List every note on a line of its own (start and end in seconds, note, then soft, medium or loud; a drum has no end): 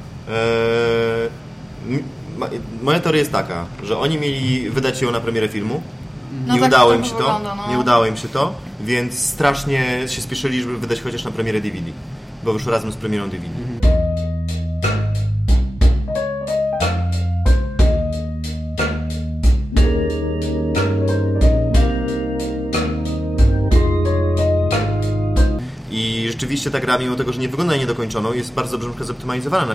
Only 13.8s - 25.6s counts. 13.82 14.78 E2 medium
13.82 15.12 D#5 medium
13.82 kick medium
13.82 closed hi-hat medium
14.17 closed hi-hat soft
14.48 closed hi-hat soft
14.82 15.44 G#1 medium
14.82 cross-stick medium
14.82 closed hi-hat medium
15.15 closed hi-hat soft
15.48 15.79 C2 medium
15.48 kick medium
15.48 closed hi-hat soft
15.81 16.76 C#2 medium
15.81 kick medium
15.81 closed hi-hat medium
16.08 16.14 D#5 medium
16.15 16.42 C#5 medium
16.15 closed hi-hat soft
16.41 16.48 D5 soft
16.47 16.74 D#5 medium
16.47 closed hi-hat soft
16.73 16.80 G5 medium
16.80 17.42 F2 medium
16.80 17.42 F5 medium
16.80 cross-stick medium
16.80 closed hi-hat medium
17.12 closed hi-hat soft
17.46 17.76 C#2 medium
17.46 17.76 C5 medium
17.46 kick medium
17.46 closed hi-hat soft
17.79 18.74 D#2 medium
17.79 19.40 D#5 medium
17.79 kick medium
17.79 closed hi-hat medium
18.12 closed hi-hat soft
18.44 closed hi-hat soft
18.77 19.40 D#2 medium
18.77 cross-stick medium
18.77 closed hi-hat medium
19.10 closed hi-hat soft
19.43 19.74 C#2 medium
19.43 kick medium
19.43 closed hi-hat soft
19.72 20.71 D#3 medium
19.72 21.68 A#3 soft
19.72 21.69 C#4 medium
19.76 20.71 D#2 medium
19.76 21.71 G3 medium
19.76 21.70 C#4 medium
19.76 21.70 D#4 soft
19.76 21.71 D#4 soft
19.76 21.72 G4 medium
19.76 19.85 G#4 medium
19.76 21.71 A#4 medium
19.76 kick medium
19.76 closed hi-hat medium
19.87 21.76 A#4 medium
20.10 closed hi-hat soft
20.42 closed hi-hat soft
20.75 21.37 G2 medium
20.75 20.99 A#4 medium
20.75 cross-stick medium
20.75 closed hi-hat medium
21.01 21.08 C#5 soft
21.07 21.35 C5 medium
21.07 closed hi-hat soft
21.35 21.42 D5 medium
21.41 21.74 A#1 medium
21.41 21.76 D#5 medium
21.41 kick medium
21.41 closed hi-hat soft
21.70 22.69 C3 soft
21.70 23.66 A#3 soft
21.70 23.67 C4 soft
21.70 23.68 D#4 soft
21.70 kick medium
21.74 22.69 C2 medium
21.74 23.68 G3 soft
21.74 23.68 C4 soft
21.74 23.68 D#4 soft
21.74 23.69 G4 soft
21.74 23.68 A#4 soft
21.74 23.70 A#4 medium
21.74 23.03 F5 medium
21.74 closed hi-hat medium
22.08 closed hi-hat soft
22.39 closed hi-hat medium
22.73 23.35 D#2 medium
22.73 cross-stick medium
22.73 closed hi-hat medium
23.05 23.37 D#5 medium
23.05 closed hi-hat soft
23.38 23.69 G1 medium
23.38 23.69 G5 medium
23.38 kick medium
23.38 closed hi-hat soft
23.68 24.66 F1 medium
23.68 25.59 C3 medium
23.68 23.78 G3 soft
23.68 25.59 D#4 medium
23.68 25.59 F4 medium
23.68 25.59 D#5 medium
23.68 kick medium
23.68 closed hi-hat medium
23.72 25.59 F4 medium
23.72 25.59 G#4 medium
23.72 25.59 C6 medium
23.78 25.59 G#3 medium
24.05 24.39 C#5 medium
24.05 closed hi-hat soft
24.37 24.69 D#5 medium
24.37 closed hi-hat medium
24.70 25.32 G#1 medium
24.70 25.39 F5 medium
24.70 cross-stick medium
24.70 closed hi-hat medium
25.02 closed hi-hat soft
25.36 25.59 C#2 medium
25.36 25.44 C5 medium
25.36 kick medium
25.36 closed hi-hat soft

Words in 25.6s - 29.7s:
I rzeczywiście ta gra, mimo tego, że nie wygląda niedokończoną, jest bardzo dobrze zoptymalizowana na